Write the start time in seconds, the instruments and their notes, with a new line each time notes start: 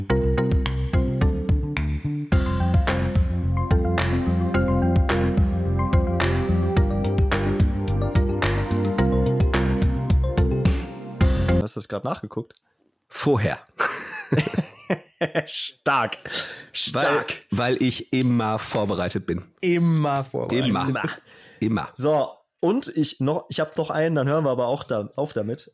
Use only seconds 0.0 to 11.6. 0.10 fingered electric bass C2, synth pluck G3 C4 F4 A#4
0.24 fingered electric bass C2
0.38 fingered electric bass C3, synth pluck G3 C4 F4 A#4
0.52 kick
0.66 fingered electric bass C2, finger snap
0.93 fingered electric bass C3, synth pluck G3 C4 F4 C5, kick
1.07 fingered electric bass C3
1.21 fingered electric bass D2, synth pluck F#3 C4 D4 A4, kick
1.49 fingered electric bass D3, kick
1.63 fingered electric bass D3
1.77 fingered electric bass D2, finger snap
2.04 fingered electric bass D3
2.32 fingered electric bass F1, synth pluck G3 C4 F4 C5, ambient pad G3 C4 F4, synth arpeggio sound F6, kick, crash
2.46 fingered electric bass F1, synth arpeggio sound C6
2.60 fingered electric bass F2, synth arpeggio sound G5
2.74 synth arpeggio sound F5, kick
2.87 fingered electric bass F1, synth pluck G3 C4 F4 C5, synth arpeggio sound F4, clap
3.01 synth arpeggio sound C4
3.15 fingered electric bass F2, synth arpeggio sound G3, kick
3.29 fingered electric bass F2
3.43 fingered electric bass F1
3.57 synth arpeggio sound C6
3.71 fingered electric bass F2, synth pluck G3 C4 F4 A4, synth arpeggio sound G5, kick
3.85 fingered electric bass F2, synth arpeggio sound F5
3.99 fingered electric bass F1, synth arpeggio sound F4, clap
4.13 synth arpeggio sound C4
4.26 fingered electric bass F2, synth arpeggio sound G3
4.40 synth arpeggio sound F3
4.54 fingered electric bass F1, synth pluck G3 C4 F4 C5, ambient pad G4, synth arpeggio sound F6
4.68 fingered electric bass F1, synth arpeggio sound C6
4.82 fingered electric bass F2, synth arpeggio sound G5
4.96 synth arpeggio sound F5, kick
5.10 fingered electric bass F1, synth pluck G3 C4 F4 A#4, synth arpeggio sound F4, clap
5.24 synth arpeggio sound C4
5.38 fingered electric bass F2, synth arpeggio sound G3, kick
5.52 fingered electric bass F2
5.66 fingered electric bass F1
5.79 synth arpeggio sound C6
5.93 fingered electric bass F2, synth pluck G3 C4 F4 C5, synth arpeggio sound G5, kick
6.07 fingered electric bass F2, synth arpeggio sound F5
6.21 fingered electric bass F1, synth arpeggio sound F4, clap
6.35 synth arpeggio sound C4
6.49 fingered electric bass F2, synth arpeggio sound G3
6.63 synth arpeggio sound F3
6.76 fingered electric bass G1, synth pluck G3 D4 F4 A#4, ambient pad D4 F4 A#4, synth arpeggio sound F5, kick, closed hi-hat
6.90 fingered electric bass G1, synth arpeggio sound D5
7.04 fingered electric bass G2, synth arpeggio sound A#4, closed hi-hat
7.18 synth arpeggio sound G4, kick
7.32 fingered electric bass G1, synth pluck G3 D4 F4 A#4, synth arpeggio sound F4, clap, closed hi-hat
7.46 synth arpeggio sound D4
7.60 fingered electric bass G2, synth arpeggio sound A#3, kick, closed hi-hat
7.74 fingered electric bass G2
7.88 fingered electric bass G1, closed hi-hat
8.02 synth arpeggio sound D5
8.15 fingered electric bass G2, synth pluck G3 D4 F4 A#4, synth arpeggio sound A#4, kick, closed hi-hat
8.29 fingered electric bass G2, synth arpeggio sound G4
8.43 fingered electric bass G1, synth arpeggio sound F4, clap, closed hi-hat
8.57 synth arpeggio sound D4
8.71 fingered electric bass G2, synth arpeggio sound A#3, closed hi-hat
8.85 synth arpeggio sound G3, closed hi-hat
8.98 fingered electric bass C2, ambient pad C3 A#3, synth pluck G3 C4 F4 A#4, synth arpeggio sound F5, closed hi-hat
9.13 fingered electric bass C2, synth arpeggio sound C5
9.26 fingered electric bass C3, synth arpeggio sound A#4, closed hi-hat
9.40 synth arpeggio sound G4, kick, closed hi-hat
9.54 fingered electric bass C2, synth pluck G3 C4 F4 A#4, synth arpeggio sound F4, clap, closed hi-hat
9.68 synth arpeggio sound C4
9.82 fingered electric bass C3, synth arpeggio sound A#3, kick, closed hi-hat
9.96 fingered electric bass C3
10.10 fingered electric bass C2, kick, closed hi-hat
10.24 synth arpeggio sound C5
10.37 fingered electric bass C3, synth pluck G3 C4 F4 A4, synth arpeggio sound A#4, kick, closed hi-hat
10.51 fingered electric bass C3, synth arpeggio sound G4
10.65 kick, snare
11.21 fingered electric bass F1, synth pluck G3 C4 F4 C5, kick, closed hi-hat, crash, tambourine, impact
11.35 fingered electric bass F1
11.48 fingered electric bass F2, synth pluck G3 C4 F4 C5, closed hi-hat, tambourine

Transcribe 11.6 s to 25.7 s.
Hast du das gerade nachgeguckt? Vorher. Stark. Weil, Stark. weil ich immer vorbereitet bin. Immer vorbereitet. Immer. Immer. So, und ich noch, ich habe noch einen, dann hören wir aber auch da, auf damit.